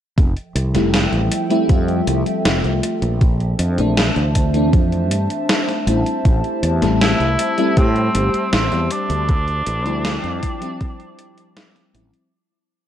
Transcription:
0.18 0.33 F1 medium
0.18 3.19 F3 medium
0.18 3.19 A4 medium
0.18 3.19 E5 medium
0.18 3.19 G5 medium
0.18 kick loud
0.18 closed hi-hat medium
0.37 closed hi-hat soft
0.55 0.76 C2 medium
0.55 closed hi-hat loud
0.74 1.05 F1 loud
0.74 1.46 G3 medium
0.74 1.46 A3 medium
0.74 1.46 C4 medium
0.74 1.46 E4 medium
0.74 snare soft
0.74 closed hi-hat medium
0.94 snare loud
0.94 closed hi-hat medium
1.12 1.28 A1 medium
1.12 closed hi-hat soft
1.32 closed hi-hat loud
1.50 1.66 G3 medium
1.50 1.66 A3 medium
1.50 1.67 C4 medium
1.50 1.67 E4 loud
1.50 closed hi-hat medium
1.68 2.00 F2 medium
1.68 3.18 G3 medium
1.68 3.19 A3 medium
1.68 3.19 C4 medium
1.68 3.20 F4 loud
1.68 kick loud
1.68 closed hi-hat medium
1.88 closed hi-hat soft
2.07 2.23 C2 medium
2.07 closed hi-hat medium
2.26 closed hi-hat soft
2.45 2.61 F1 medium
2.45 snare loud
2.45 closed hi-hat medium
2.64 2.80 C2 medium
2.64 closed hi-hat soft
2.83 closed hi-hat medium
3.02 3.53 A#1 loud
3.02 closed hi-hat medium
3.21 5.85 D4 medium
3.21 9.25 C5 medium
3.21 12.29 E5 medium
3.21 9.25 A5 loud
3.21 kick loud
3.21 closed hi-hat medium
3.40 closed hi-hat soft
3.59 3.80 F2 medium
3.59 closed hi-hat loud
3.78 4.09 A#1 medium
3.78 4.49 E3 medium
3.78 4.50 A3 medium
3.78 4.50 C4 medium
3.78 4.50 D4 medium
3.78 closed hi-hat medium
3.97 snare loud
3.97 closed hi-hat medium
4.16 4.73 D2 medium
4.16 closed hi-hat soft
4.35 kick medium
4.35 closed hi-hat loud
4.53 5.82 E3 medium
4.53 5.83 A3 medium
4.53 5.83 C4 medium
4.53 5.84 D4 medium
4.53 closed hi-hat medium
4.73 5.11 F2 medium
4.73 kick loud
4.73 closed hi-hat medium
4.92 closed hi-hat soft
5.11 5.27 G2 medium
5.11 closed hi-hat loud
5.30 closed hi-hat medium
5.49 snare loud
5.49 closed hi-hat medium
5.69 snare soft
5.69 closed hi-hat soft
5.86 6.02 A1 loud
5.86 6.77 G3 medium
5.86 6.78 A3 medium
5.86 6.78 C4 medium
5.86 6.79 E4 medium
5.86 9.26 G4 medium
5.86 closed hi-hat loud
6.06 closed hi-hat medium
6.25 6.41 A1 medium
6.25 kick loud
6.25 closed hi-hat soft
6.44 closed hi-hat soft
6.63 6.83 E2 medium
6.63 closed hi-hat medium
6.82 7.13 A1 medium
6.82 7.53 G3 medium
6.82 7.53 A3 medium
6.82 7.54 C4 medium
6.82 7.54 E4 loud
6.82 snare soft
6.82 closed hi-hat medium
7.01 7.73 E4 loud
7.01 snare loud
7.01 closed hi-hat medium
7.20 7.35 C2 medium
7.20 closed hi-hat soft
7.39 closed hi-hat loud
7.58 7.74 G3 medium
7.58 7.74 A3 medium
7.58 7.75 C4 medium
7.58 7.75 E4 loud
7.58 closed hi-hat medium
7.76 8.08 A2 medium
7.76 9.26 G3 medium
7.76 9.27 A3 medium
7.76 8.49 C4 loud
7.76 9.27 C4 medium
7.76 9.28 G4 loud
7.76 kick loud
7.76 closed hi-hat medium
7.96 closed hi-hat soft
8.15 8.30 G1 loud
8.15 closed hi-hat medium
8.34 closed hi-hat soft
8.53 8.68 A1 medium
8.53 8.93 C4 medium
8.53 snare loud
8.53 closed hi-hat medium
8.72 8.87 E2 medium
8.72 closed hi-hat soft
8.91 11.57 D4 loud
8.91 closed hi-hat medium
9.10 9.61 D2 loud
9.10 closed hi-hat medium
9.29 12.30 F3 medium
9.29 12.30 C5 medium
9.29 12.30 G5 loud
9.29 kick loud
9.29 closed hi-hat soft
9.48 closed hi-hat soft
9.66 9.86 A1 medium
9.66 closed hi-hat medium
9.85 10.17 D2 medium
9.85 10.57 F3 medium
9.85 10.57 G3 medium
9.85 10.57 C4 medium
9.85 10.58 E4 medium
9.85 closed hi-hat soft
10.05 snare loud
10.05 closed hi-hat medium
10.24 10.39 F2 medium
10.24 closed hi-hat soft
10.43 kick medium
10.43 closed hi-hat medium
10.60 11.89 F3 medium
10.60 11.90 G3 medium
10.60 11.90 C4 medium
10.60 11.91 E4 medium
10.60 closed hi-hat medium
10.81 kick loud
10.81 closed hi-hat soft
11.00 closed hi-hat soft
11.19 closed hi-hat medium
11.38 closed hi-hat soft
11.57 snare loud
11.57 closed hi-hat medium
11.76 snare soft
11.76 closed hi-hat soft
11.94 12.10 A1 medium
11.94 12.30 F3 medium
11.94 12.30 G3 medium
11.94 12.30 C4 medium
11.94 12.31 E4 medium
11.94 closed hi-hat medium
12.14 closed hi-hat medium

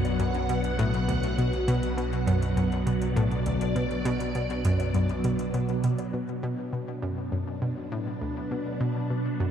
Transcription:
0.00 6.10 B1 medium
0.00 0.18 F#2 loud
0.00 6.13 B2 medium
0.00 6.13 F#3 medium
0.00 6.14 D4 medium
0.00 6.13 B4 medium
0.00 2.77 F#5 medium
0.05 closed hi-hat medium
0.05 low woodblock medium
0.19 0.39 F#2 medium
0.19 closed hi-hat soft
0.34 closed hi-hat soft
0.49 0.61 B2 medium
0.49 closed hi-hat medium
0.64 closed hi-hat medium
0.79 1.07 A2 loud
0.79 closed hi-hat medium
0.94 closed hi-hat soft
1.08 1.28 D2 medium
1.08 closed hi-hat medium
1.23 closed hi-hat medium
1.38 1.50 B2 medium
1.38 closed hi-hat medium
1.53 closed hi-hat soft
1.68 1.79 B2 loud
1.68 closed hi-hat medium
1.83 closed hi-hat medium
1.98 2.17 B2 medium
1.98 closed hi-hat soft
2.13 closed hi-hat soft
2.27 2.55 F#2 loud
2.27 closed hi-hat loud
2.42 closed hi-hat medium
2.57 2.76 F#2 medium
2.57 closed hi-hat medium
2.72 6.16 D5 medium
2.72 closed hi-hat soft
2.87 2.98 B2 medium
2.87 closed hi-hat medium
3.02 closed hi-hat soft
3.16 3.45 A2 loud
3.16 closed hi-hat soft
3.31 closed hi-hat soft
3.46 3.65 D2 medium
3.46 closed hi-hat medium
3.61 closed hi-hat medium
3.76 3.87 B2 medium
3.76 closed hi-hat soft
3.91 closed hi-hat soft
4.05 4.17 B2 loud
4.05 closed hi-hat medium
4.20 closed hi-hat medium
4.35 4.54 B2 medium
4.35 closed hi-hat soft
4.50 closed hi-hat soft
4.65 4.93 F#2 loud
4.65 closed hi-hat loud
4.80 closed hi-hat medium
4.80 low woodblock medium
4.94 5.14 F#2 medium
4.94 closed hi-hat soft
5.09 closed hi-hat soft
5.24 5.53 B2 medium
5.24 closed hi-hat medium
5.39 closed hi-hat medium
5.54 5.73 B2 medium
5.54 closed hi-hat soft
5.69 closed hi-hat soft
5.84 5.95 B2 medium
5.84 closed hi-hat medium
5.98 closed hi-hat medium
5.98 low woodblock medium
6.13 6.25 B2 medium
6.13 9.50 B2 medium
6.31 9.50 F#3 medium
6.31 9.50 D4 medium
6.43 6.55 B2 loud
6.73 6.92 B2 medium
7.02 7.31 F#2 medium
7.32 7.51 F#2 medium
7.54 9.50 B4 medium
7.62 7.73 B2 medium
7.92 8.20 A2 medium
8.07 9.50 F#5 medium
8.21 8.41 D2 medium
8.51 8.63 B2 medium
8.81 8.92 B2 medium
9.10 9.30 B2 medium
9.40 9.50 F#2 medium

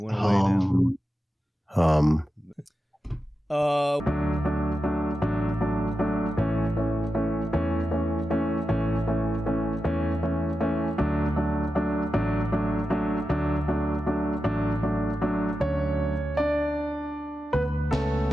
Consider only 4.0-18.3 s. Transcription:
4.06 5.18 D2 medium
4.06 4.32 F#3 medium
4.06 4.33 A3 medium
4.06 4.33 D4 medium
4.45 4.71 F#3 soft
4.45 4.71 A3 soft
4.45 4.71 D4 medium
4.83 5.10 F#3 medium
4.83 5.10 A3 medium
4.83 5.10 D4 medium
5.22 6.34 A1 medium
5.22 5.48 F#3 medium
5.22 5.48 A3 medium
5.22 5.48 D4 medium
5.60 5.87 F#3 medium
5.60 5.87 A3 soft
5.60 5.87 D4 medium
5.99 6.25 F#3 medium
5.99 6.25 A3 medium
5.99 6.26 D4 medium
6.37 7.50 A1 medium
6.37 6.64 E3 medium
6.37 6.64 A3 medium
6.37 6.64 C#4 medium
6.76 7.03 E3 soft
6.76 7.03 A3 soft
6.76 7.03 C#4 medium
7.14 7.41 E3 soft
7.14 7.41 A3 soft
7.14 7.41 C#4 medium
7.53 8.66 E2 medium
7.53 7.80 E3 medium
7.53 7.80 A3 medium
7.53 7.80 C#4 medium
7.91 8.18 E3 medium
7.91 8.18 A3 soft
7.91 8.18 C#4 medium
8.30 8.57 E3 medium
8.30 8.57 A3 medium
8.30 8.57 C#4 medium
8.69 9.81 A1 medium
8.69 8.95 E3 medium
8.69 8.95 A3 medium
8.69 8.95 C#4 medium
9.07 9.34 E3 medium
9.07 9.34 A3 soft
9.07 9.34 C#4 medium
9.46 9.72 E3 medium
9.46 9.72 A3 soft
9.46 9.72 C#4 medium
9.84 10.96 E2 medium
9.84 10.10 E3 medium
9.84 10.11 A3 medium
9.84 10.11 C#4 medium
10.23 10.49 E3 medium
10.23 10.49 A3 medium
10.23 10.49 C#4 medium
10.60 10.87 E3 medium
10.60 10.87 A3 medium
10.60 10.87 C#4 medium
10.98 12.11 D2 medium
10.98 11.25 F#3 medium
10.98 11.25 A3 medium
10.98 11.25 D4 medium
11.36 11.63 F#3 medium
11.36 11.63 A3 soft
11.36 11.63 D4 medium
11.75 12.02 F#3 medium
11.75 12.02 A3 medium
11.75 12.02 D4 medium
12.13 13.25 A1 medium
12.13 12.40 F#3 medium
12.13 12.40 A3 medium
12.13 12.40 D4 medium
12.52 12.78 F#3 medium
12.52 12.78 A3 medium
12.52 12.79 D4 medium
12.90 13.16 F#3 medium
12.90 13.17 A3 medium
12.90 13.17 D4 medium
13.29 14.41 D2 medium
13.29 13.55 F#3 medium
13.29 13.55 A3 medium
13.29 13.55 D4 medium
13.68 13.94 F#3 medium
13.68 13.94 A3 soft
13.68 13.94 D4 medium
14.06 14.32 F#3 soft
14.06 14.32 A3 soft
14.06 14.33 D4 medium
14.44 15.57 A1 medium
14.44 14.70 F#3 medium
14.44 14.71 A3 medium
14.44 14.71 D4 medium
14.82 15.09 F#3 soft
14.82 15.09 A3 soft
14.82 15.09 D4 medium
15.21 15.48 F#3 medium
15.21 15.48 A3 medium
15.21 15.48 D4 medium
15.60 17.50 D2 medium
15.60 16.12 F#3 soft
15.60 16.12 A3 soft
15.60 16.34 C#4 medium
15.60 16.12 D4 soft
15.60 16.34 C#5 medium
16.37 17.50 D4 medium
16.37 17.57 D5 medium
17.53 17.90 D2 medium
17.53 17.63 B3 medium
17.53 17.62 B4 medium
17.91 18.33 C#2 medium
17.91 18.33 A3 medium
17.91 18.33 B3 soft
17.91 18.33 C#4 medium
17.91 18.33 A4 medium
17.91 snare soft

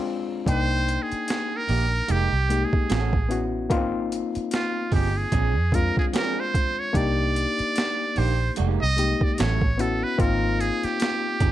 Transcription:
0.00 0.48 G#3 loud
0.00 0.48 C4 loud
0.00 0.47 D4 loud
0.00 0.47 F4 loud
0.46 0.97 C2 medium
0.46 1.69 A#3 medium
0.46 1.70 D4 medium
0.46 1.70 D#4 medium
0.46 1.04 C5 medium
0.46 1.70 G5 medium
0.46 kick loud
0.46 closed hi-hat medium
0.89 closed hi-hat medium
1.02 1.58 G#4 medium
1.12 muted fingered electric bass stroke soft
1.12 closed hi-hat soft
1.28 snare medium
1.28 closed hi-hat medium
1.56 2.13 A#4 medium
1.68 2.00 A#1 medium
1.68 1.84 D#3 medium
1.68 1.85 A#3 medium
1.68 1.85 D4 medium
1.68 1.85 G4 medium
1.68 open hi-hat soft
2.08 2.27 F1 medium
2.08 2.29 G#3 medium
2.08 2.29 A#3 medium
2.08 2.30 D#4 medium
2.08 2.30 G4 medium
2.08 2.66 G4 medium
2.08 closed hi-hat medium
2.32 2.64 C2 medium
2.49 2.89 G#3 medium
2.49 2.90 A#3 medium
2.49 2.90 D#4 medium
2.49 2.91 G4 medium
2.49 closed hi-hat medium
2.65 3.44 G#4 medium
2.73 kick medium
2.90 3.72 A1 medium
2.90 3.13 A3 medium
2.90 3.13 C#4 medium
2.90 3.13 F#4 medium
2.90 3.13 A4 medium
2.90 snare medium
2.90 closed hi-hat medium
3.13 kick medium
3.29 3.61 B3 medium
3.29 3.62 C#4 medium
3.29 3.62 E4 medium
3.29 3.63 F#4 medium
3.29 closed hi-hat medium
3.70 4.21 G#1 loud
3.70 4.93 A#3 loud
3.70 3.78 B3 medium
3.70 4.94 D#4 loud
3.70 4.94 F4 loud
3.70 kick loud
3.70 closed hi-hat medium
3.77 4.97 C4 loud
4.12 closed hi-hat medium
4.35 muted fingered electric bass stroke soft
4.35 closed hi-hat soft
4.51 4.90 F4 medium
4.51 snare medium
4.51 closed hi-hat medium
4.91 5.24 G1 medium
4.91 5.08 F3 medium
4.91 5.09 C4 medium
4.91 5.09 D#4 medium
4.91 5.19 G4 medium
4.91 5.09 G#4 medium
4.91 kick medium
4.91 open hi-hat soft
5.17 5.76 G#4 medium
5.32 5.59 A#1 medium
5.32 5.53 F3 medium
5.32 5.54 C4 medium
5.32 5.54 D4 medium
5.32 5.54 G#4 medium
5.32 kick medium
5.32 closed hi-hat medium
5.59 5.89 F2 medium
5.72 6.67 G#3 medium
5.72 6.67 C4 medium
5.72 6.68 D4 medium
5.72 6.68 F4 medium
5.72 5.97 A#4 medium
5.72 kick medium
5.72 closed hi-hat medium
5.97 6.06 G#4 medium
5.97 kick medium
6.13 6.37 F3 medium
6.13 6.37 C4 medium
6.13 6.37 D4 medium
6.13 6.37 G#4 medium
6.13 6.41 A#4 medium
6.13 snare loud
6.13 closed hi-hat medium
6.40 6.81 C5 medium
6.55 kick medium
6.55 closed hi-hat medium
6.79 6.98 C#5 medium
6.93 7.45 C2 medium
6.93 8.17 A#3 medium
6.93 8.17 D4 medium
6.93 8.18 D#4 medium
6.93 8.18 G4 loud
6.93 8.20 D5 loud
6.93 kick loud
6.93 closed hi-hat medium
7.36 closed hi-hat medium
7.59 muted fingered electric bass stroke soft
7.59 closed hi-hat soft
7.76 snare medium
7.76 closed hi-hat medium
8.16 8.49 A#1 medium
8.16 8.33 D#3 medium
8.16 8.33 A#3 medium
8.16 8.34 D4 medium
8.16 8.34 G4 medium
8.16 8.52 C5 medium
8.16 open hi-hat soft
8.56 8.77 F1 medium
8.56 8.80 G#3 medium
8.56 8.80 A#3 medium
8.56 8.81 D#4 loud
8.56 8.81 G4 medium
8.56 closed hi-hat medium
8.82 9.13 C2 medium
8.82 9.25 D#5 loud
8.97 9.38 G#3 medium
8.97 9.38 A#3 medium
8.97 9.38 D#4 medium
8.97 9.39 G4 medium
8.97 closed hi-hat medium
9.21 9.36 D5 medium
9.21 kick medium
9.34 9.42 D#5 medium
9.34 closed hi-hat medium
9.39 10.03 A1 loud
9.39 9.59 F#3 medium
9.39 9.60 C#4 medium
9.39 9.60 E4 medium
9.39 9.60 A4 medium
9.39 9.82 C#5 medium
9.39 snare loud
9.61 kick medium
9.78 10.10 B3 medium
9.78 10.11 C#4 medium
9.78 10.11 E4 medium
9.78 10.12 F#4 medium
9.78 10.05 A4 medium
9.78 closed hi-hat medium
10.03 10.21 B4 medium
10.18 10.70 G#1 loud
10.18 11.42 A#3 medium
10.18 11.42 C4 medium
10.18 11.42 D#4 medium
10.18 11.42 F4 loud
10.18 10.62 A#4 medium
10.18 kick loud
10.18 closed hi-hat medium
10.61 10.86 G#4 loud
10.61 closed hi-hat medium
10.83 11.52 G4 medium
10.83 muted fingered electric bass stroke soft
10.83 snare soft
10.83 closed hi-hat soft
11.00 snare medium
11.00 closed hi-hat medium
11.40 11.52 G1 medium
11.40 11.52 F3 medium
11.40 11.52 C4 medium
11.40 11.52 D#4 medium
11.40 11.52 G#4 medium
11.40 kick medium
11.40 closed hi-hat medium

